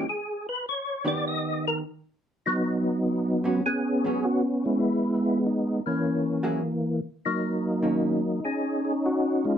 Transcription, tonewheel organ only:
X:1
M:4/4
L:1/8
Q:"Swing" 1/4=100
K:G#m
V:1 name="Tonewheel organ"
G B c =d ^d A z2 | D3 F G2 F E- | E2 D C3 z2 | D4 G G F ^E |]
V:2 name="Tonewheel organ"
z8 | [F,B,]4 [B,C]3 [G,B,]- | [G,B,]3 [E,A,]4 z | [F,A,]4 [CD]3 [G,C] |]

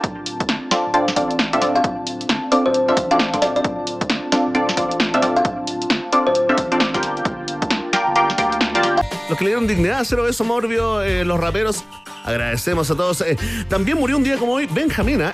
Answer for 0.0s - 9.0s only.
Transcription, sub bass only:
X:1
M:4/4
L:1/16
Q:"Swing 16ths" 1/4=133
K:Dm
V:1 name="Sub bass" clef=bass
D,,,4 G,,, z2 D,,,3 A,,,3 D,,,3 | D,,,4 G,,, z2 D,,,3 A,,,3 D,,,3 | D,,,4 G,,, z2 D,,,3 A,,,3 D,,,3 | D,,,4 G,,, z2 D,,,3 A,,,3 G,,,3 |
G,,,4 C,, z2 G,,,3 D,,3 G,,,3 |]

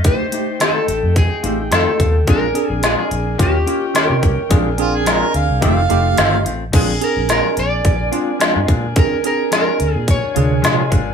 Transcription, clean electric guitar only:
X:1
M:4/4
L:1/8
Q:"Swing 16ths" 1/4=108
K:Bbmix
V:1 name="Clean electric guitar"
z2 [E,=A,CF] z2 [A,CF] [E,A,CF] [A,CF] | [F,A,DF] z [F,A,DF] z [E,B,_DG] [B,DG] [E,B,DG] [B,DG] | [F,A,DF] z [F,A,DF] z [E,=A,CF] [A,CF] [E,A,CF] [A,CF] | [F,A,DF] z [F,A,DF] z2 [A,DF] [F,A,DF] [A,DF] |
z2 [F,A,DF] z2 [A,DF] [F,A,DF] [A,DF] |]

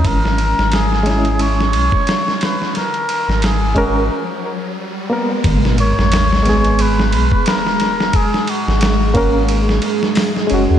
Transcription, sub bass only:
X:1
M:4/4
L:1/16
Q:"Swing 16ths" 1/4=89
K:G#m
V:1 name="Sub bass" clef=bass
G,,,3 G,,,6- G,,, B,,, z4 z | z3 G,,,4- G,,, z8 | G,,,3 G,,,6- G,,, B,,, z4 z | z3 G,,,6- G,,, z4 F,,, D,, |]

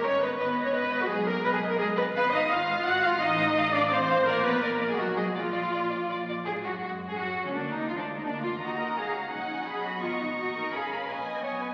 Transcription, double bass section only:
X:1
M:3/4
L:1/16
Q:1/4=170
K:G#m
V:1 name="Double bass section" clef=bass
G,,,4 G,,,4 G,,,4 | B,,,4 B,,,4 B,,,4 | [K:Bbphr] A,,,4 A,,,4 A,,,4 | =A,,,4 A,,,4 A,,,4 |
B,,,4 B,,,4 C,,4 | B,,,4 B,,,4 B,,,4 | A,,2 G,,2 G,,3 A,, G,,3 D,, | =D,,2 E,,2 F,, D,,2 E,, D,,2 F,,2 |
E,,4 D,,4 B,,,4 | =B,,,4 A,,,4 _B,,,4 | A,,,4 B,,,4 C,,4 |]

